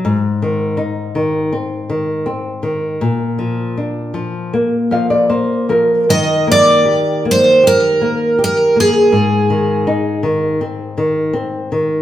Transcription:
<<
  \new Staff \with { instrumentName = "Twelve-string acoustic guitar" } { \time 4/4 \key aes \lydian \tempo 4 = 80 r1 | r1 | ees''8 d''4 c''8 bes'4 bes'8 aes'8~ | aes'4. r2 r8 | }
  \new Staff \with { instrumentName = "Nylon-string guitar" } { \time 4/4 \key aes \lydian << { r1 | r2 r8 f''16 d''16 c''8 bes'8 | r1 | r1 | } \\ { aes,8 ees8 ees'8 ees8 c'8 ees8 c'8 ees8 | bes,8 f8 d'8 f8 bes8 f8 bes8 f8 | ees8 bes8 g'8 bes8 g'8 bes8 g'8 bes8 | aes,8 ees8 ees'8 ees8 c'8 ees8 c'8 ees8 | } >> }
>>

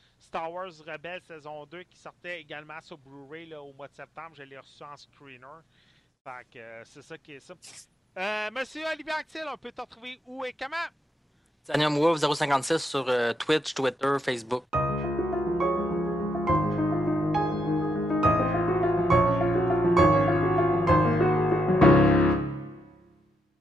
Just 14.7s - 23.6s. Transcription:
\new Staff \with { instrumentName = "Grand piano" } { \time 6/8 \key des \major \tempo 4. = 68 << { <ees'' ees'''>4. <des'' des'''>4. | <c'' c'''>4. <aes' aes''>4. | <ees'' ees'''>4. <des'' des'''>4. | <des'' des'''>4. <c'' c'''>4. |
<des, aes, f aes des' f' des'''>8 r2 r8 | } \\ { des,16 aes16 f'16 ges'16 f'16 f16 aes'16 aes16 f16 aes'16 aes16 f'16 | aes,,16 aes16 ees'16 f'16 ees'16 ees8 aes16 ees16 aes'16 aes16 ees'16 | a,,16 c'16 f'16 ges'16 f'16 f16 bes,,16 des'16 f'16 ges'16 f'16 f16 | aes,,16 des'16 f'16 ges'16 f'16 f16 aes,,16 bes16 ges'16 aes'16 ges'16 ges16 |
r2. | } >> }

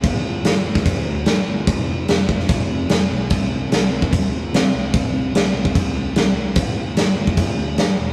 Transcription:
<<
  \new Staff \with { instrumentName = "Picked electric bass" } { \clef bass \time 4/4 \key g \major \tempo 4 = 147 g,,8 g,,8 g,,8 g,,8 g,,8 d,8 g,8 g,,8 | f,,8 f,,8 f,,8 f,,8 f,,8 f,,8 f,,8 b,,8 | c,8 c,8 c,8 c,8 c,8 g,,8 c8 c,8 | c,8 c,8 c,8 c,8 c,8 c,8 c,8 c,8 |
g,,8 g,,8 g,,8 g,,8 g,,8 d,8 g,8 e,,8 | }
  \new DrumStaff \with { instrumentName = "Drums" } \drummode { \time 4/4 <cymc bd>4 <cymc sn>8. <bd sn>16 <cymc bd>4 <cymc sn>4 | <cymc bd>4 <cymc sn>8 bd16 sn16 <cymc bd>4 <cymc sn>4 | <cymc bd>4 <cymc sn>8. bd16 <cymc bd>4 <cymc sn>4 | <cymc bd>4 <cymc sn>8. bd16 <cymc bd>4 <cymc sn>4 |
<cymc bd>4 <cymc sn>8. bd16 <cymc bd>4 <cymc sn>4 | }
>>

